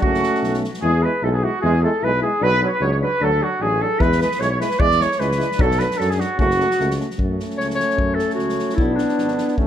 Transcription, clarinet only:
0.04 0.59 F#4 medium
0.83 1.07 G#4 medium
1.05 1.26 B4 medium
1.24 1.32 A4 medium
1.32 1.46 G#4 medium
1.32 1.36 A4 soft
1.45 1.63 F#4 medium
1.65 1.82 G#4 medium
1.84 2.05 A4 medium
2.04 2.23 B4 medium
2.24 2.44 G#4 medium
2.43 2.62 B4 loud
2.63 2.67 B4 medium
2.63 2.72 C#5 medium
2.71 2.83 B4 medium
2.81 2.92 C#5 medium
2.92 2.96 C#5 medium
3.02 3.23 B4 medium
3.22 3.43 A4 loud
3.42 3.64 F#4 medium
3.62 3.82 G#4 medium
3.81 4.00 A4 medium
3.99 4.19 B4 loud
4.20 4.40 B4 medium
4.39 4.50 C#5 medium
4.50 4.59 C#5 medium
4.61 4.81 B4 medium
4.80 5.02 D5 loud
5.01 5.21 C#5 medium
5.19 5.63 B4 medium
5.61 5.83 A4 loud
5.82 6.01 B4 medium
6.00 6.14 A4 medium
6.13 6.22 G#4 medium
6.21 6.40 F#4 medium
6.42 6.96 F#4 medium
7.57 7.67 C#5 medium
7.75 8.16 C#5 medium
8.14 8.34 A4 medium
8.35 8.74 F#4 medium
8.75 8.96 E4 medium
8.95 9.57 D4 medium

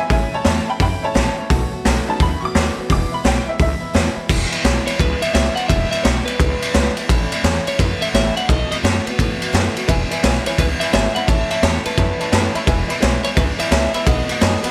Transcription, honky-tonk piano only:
0.00 0.10 G#5 loud
0.09 0.64 A3 medium
0.09 0.65 C#4 medium
0.09 0.65 E4 medium
0.09 0.32 E5 loud
0.09 0.33 G#5 loud
0.34 0.45 C#5 medium
0.34 0.46 A5 medium
0.47 0.67 C#5 medium
0.47 0.68 A5 loud
0.70 0.80 G5 medium
0.70 0.81 B5 medium
0.82 1.02 G5 medium
0.82 1.03 B5 loud
1.03 1.14 A3 medium
1.03 1.14 C#4 soft
1.03 1.14 E4 medium
1.03 1.69 C#5 loud
1.03 1.71 A5 loud
2.07 2.86 A3 medium
2.07 2.86 C#4 medium
2.07 2.86 D#4 medium
2.07 2.21 A5 loud
2.22 2.43 B5 loud
2.41 2.42 C#6 medium
2.45 2.90 D6 loud
2.90 3.44 G#3 medium
2.90 3.44 B3 medium
2.90 3.45 E4 medium
2.90 3.13 D6 loud
3.14 3.25 B5 loud
3.27 3.48 G5 loud
3.49 3.60 E5 loud
3.62 3.95 E5 loud
9.88 10.02 B4 loud
9.88 10.02 E5 loud
9.88 10.03 G#5 loud
10.11 10.18 B4 medium
10.11 10.19 E5 medium
10.11 10.19 G#5 medium
10.23 10.37 B4 loud
10.23 10.37 E5 loud
10.23 10.38 G#5 loud
10.46 10.53 B4 medium
10.46 10.54 E5 medium
10.46 10.54 G#5 medium
10.58 10.72 B4 medium
10.58 10.72 E5 medium
10.58 10.72 G#5 medium
10.81 10.88 B4 medium
10.81 10.89 E5 medium
10.81 10.89 G#5 medium
10.93 11.06 B4 loud
10.93 11.07 E5 medium
10.93 11.07 G#5 loud
11.15 11.23 B4 medium
11.15 11.23 E5 medium
11.15 11.24 B5 medium
11.27 11.41 C#5 loud
11.27 11.41 E5 loud
11.27 11.42 A5 loud
11.50 11.58 C#5 medium
11.50 11.58 E5 medium
11.50 11.59 A5 loud
11.63 11.76 C#5 medium
11.63 11.77 E5 medium
11.63 11.77 A5 loud
11.85 11.92 C#5 medium
11.85 11.93 E5 medium
11.85 11.93 A5 medium
11.97 12.11 C#5 medium
11.97 12.11 E5 medium
11.97 12.12 A5 medium
12.19 12.27 C#5 medium
12.19 12.27 E5 medium
12.19 12.28 A5 medium
12.32 12.46 C#5 loud
12.32 12.46 E5 loud
12.32 12.46 A5 loud
12.54 12.62 C#5 loud
12.54 12.62 E5 loud
12.54 12.63 B5 loud
12.66 12.80 B4 loud
12.66 12.81 E5 loud
12.66 12.81 G#5 loud
12.88 12.96 B4 medium
12.88 12.97 E5 medium
12.88 12.97 B5 loud
13.01 13.15 B4 loud
13.01 13.15 E5 medium
13.01 13.16 G#5 loud
13.23 13.31 B4 medium
13.23 13.31 E5 medium
13.23 13.32 G#5 medium
13.35 13.50 B4 medium
13.35 13.50 E5 medium
13.35 13.50 G#5 medium
13.58 13.66 B4 medium
13.58 13.67 E5 medium
13.58 13.67 G#5 medium
13.71 13.85 B4 loud
13.71 13.85 E5 loud
13.71 13.86 G#5 loud
13.94 14.01 B4 medium
13.94 14.02 E5 medium
13.94 14.02 B5 medium
14.06 14.20 B4 loud
14.06 14.20 D#5 medium
14.06 14.21 F#5 loud
14.29 14.36 B4 medium
14.29 14.37 D#5 medium
14.29 14.37 F#5 medium
14.41 14.55 B4 loud
14.41 14.55 D#5 medium
14.41 14.56 G#5 loud
14.63 14.71 B4 loud
14.63 14.71 D#5 medium
14.63 14.71 F#5 loud

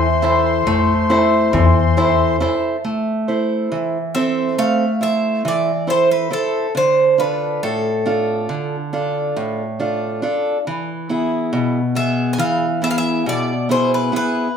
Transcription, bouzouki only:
0.00 2.37 A5 medium
4.15 4.54 E5 medium
4.59 5.02 F5 medium
5.03 5.42 E5 medium
5.48 5.91 D5 medium
5.90 6.09 C5 medium
6.11 6.30 B4 medium
6.33 6.72 A4 medium
6.77 7.16 C5 medium
7.20 7.63 B4 medium
7.63 8.88 A4 medium
11.96 12.30 E5 medium
12.33 12.39 G#5 medium
12.39 12.79 F5 medium
12.84 12.90 E5 medium
12.91 12.97 F5 medium
12.98 13.27 E5 medium
13.29 13.68 D5 medium
13.71 13.90 C5 medium
13.94 14.13 B4 medium
14.16 14.57 B4 medium

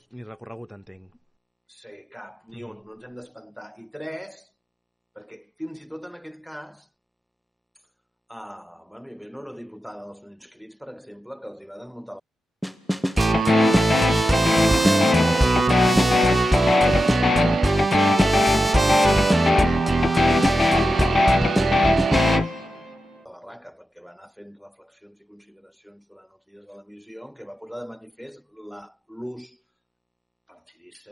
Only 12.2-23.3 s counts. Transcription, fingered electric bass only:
13.18 13.35 A1 medium
13.47 13.64 A2 medium
13.74 13.91 A1 medium
14.02 14.19 A1 medium
14.29 14.46 A1 medium
14.57 14.74 A1 medium
14.85 15.02 G2 medium
15.14 15.30 E2 medium
15.40 15.58 B1 medium
15.67 15.85 B1 medium
15.96 16.13 B1 medium
16.23 16.41 B1 medium
16.51 16.69 B1 medium
16.81 16.98 F#1 medium
17.10 17.26 B1 medium
17.36 17.53 A1 medium
17.63 17.81 G1 medium
17.94 18.10 G2 medium
18.20 18.37 G1 medium
18.47 18.64 G1 medium
18.74 18.91 G1 medium
19.05 19.22 G1 medium
19.33 19.50 E2 medium
19.58 19.76 E1 medium
19.88 20.05 E1 medium
20.17 20.34 E1 medium
20.45 20.62 E1 medium
20.73 20.90 E1 medium
20.99 21.16 E1 medium
21.27 21.45 B1 medium
21.57 21.74 E1 medium
21.84 22.01 E1 medium
22.14 22.40 A1 medium

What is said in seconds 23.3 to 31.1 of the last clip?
la barraca perquè va anar fent reflexions i consideracions durant els dies de la missió en què va posar de manifest l'ús partidista